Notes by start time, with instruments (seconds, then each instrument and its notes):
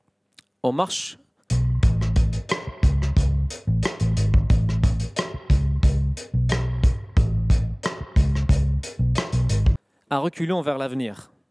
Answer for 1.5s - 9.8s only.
1.51 fingered electric bass B1
1.83 fingered electric bass A1, kick, closed hi-hat
2.01 cross-stick
2.16 kick, closed hi-hat
2.33 closed hi-hat
2.49 cross-stick, closed hi-hat
2.67 muted fingered electric bass stroke
2.83 fingered electric bass C#2, kick, closed hi-hat
3.02 cross-stick
3.17 fingered electric bass C#2, kick, closed hi-hat
3.50 closed hi-hat
3.67 fingered electric bass A1
3.83 cross-stick, closed hi-hat
4.00 fingered electric bass A1, closed hi-hat
4.17 fingered electric bass G#1, closed hi-hat
4.34 kick
4.50 fingered electric bass A1, kick, closed hi-hat
4.69 cross-stick
4.84 kick, closed hi-hat
5.00 closed hi-hat
5.16 cross-stick, closed hi-hat
5.34 muted fingered electric bass stroke
5.50 fingered electric bass C#2, kick, closed hi-hat
5.83 fingered electric bass C#2, kick, closed hi-hat
6.17 closed hi-hat
6.34 fingered electric bass B1
6.49 cross-stick, closed hi-hat
6.84 kick, closed hi-hat
7.17 fingered electric bass A1, kick, closed hi-hat
7.50 kick, closed hi-hat
7.83 cross-stick, closed hi-hat
8.00 muted fingered electric bass stroke
8.16 fingered electric bass C#2, kick, closed hi-hat
8.35 cross-stick
8.49 fingered electric bass C#2, kick, closed hi-hat
8.83 closed hi-hat
8.99 fingered electric bass B1
9.15 cross-stick, closed hi-hat
9.33 fingered electric bass B1, closed hi-hat
9.50 fingered electric bass G#1, closed hi-hat
9.66 kick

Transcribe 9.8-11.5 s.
à reculons vers l'avenir.